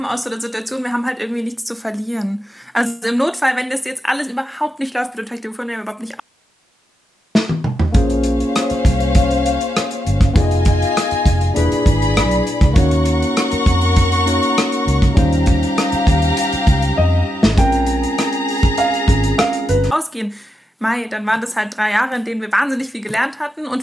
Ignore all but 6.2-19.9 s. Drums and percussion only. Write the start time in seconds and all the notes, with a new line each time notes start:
7.35 snare
7.49 high tom
7.64 mid tom
7.79 floor tom
7.94 kick, closed hi-hat
8.10 closed hi-hat
8.23 closed hi-hat
8.40 closed hi-hat
8.56 cross-stick, closed hi-hat
8.70 closed hi-hat
8.85 kick, closed hi-hat
9.00 closed hi-hat
9.15 kick, closed hi-hat
9.31 closed hi-hat
9.46 closed hi-hat
9.61 closed hi-hat
9.76 cross-stick, closed hi-hat
9.91 closed hi-hat
10.07 closed hi-hat
10.21 kick, cross-stick, closed hi-hat
10.36 kick, closed hi-hat
10.51 closed hi-hat
10.65 kick, closed hi-hat
10.82 closed hi-hat
10.97 cross-stick, closed hi-hat
11.11 closed hi-hat
11.26 kick, closed hi-hat
11.41 closed hi-hat
11.56 closed hi-hat
11.72 closed hi-hat
11.86 kick, closed hi-hat
12.02 closed hi-hat
12.17 cross-stick, closed hi-hat
12.31 closed hi-hat
12.47 closed hi-hat
12.61 kick, cross-stick, closed hi-hat
12.76 kick, closed hi-hat
12.91 closed hi-hat
13.05 closed hi-hat
13.22 closed hi-hat
13.37 cross-stick, closed hi-hat
13.51 closed hi-hat
13.66 kick, closed hi-hat
13.81 closed hi-hat
13.96 kick, closed hi-hat
14.12 closed hi-hat
14.27 closed hi-hat
14.43 closed hi-hat
14.58 cross-stick, closed hi-hat
14.72 closed hi-hat
14.88 closed hi-hat
15.02 kick, cross-stick, closed hi-hat
15.17 kick, closed hi-hat
15.33 closed hi-hat
15.46 kick, closed hi-hat
15.63 closed hi-hat
15.78 cross-stick, closed hi-hat
15.92 closed hi-hat
16.07 kick, closed hi-hat
16.22 closed hi-hat
16.37 closed hi-hat
16.52 closed hi-hat
16.67 kick, closed hi-hat
16.82 closed hi-hat
17.43 snare
17.58 kick, closed hi-hat
17.72 closed hi-hat
17.86 closed hi-hat
18.03 closed hi-hat
18.18 cross-stick, closed hi-hat
18.33 closed hi-hat
18.48 open hi-hat
18.63 kick, closed hi-hat
18.78 closed hi-hat
18.94 closed hi-hat
19.08 kick, closed hi-hat
19.24 closed hi-hat
19.39 cross-stick, closed hi-hat
19.53 closed hi-hat
19.69 closed hi-hat
19.84 cross-stick, closed hi-hat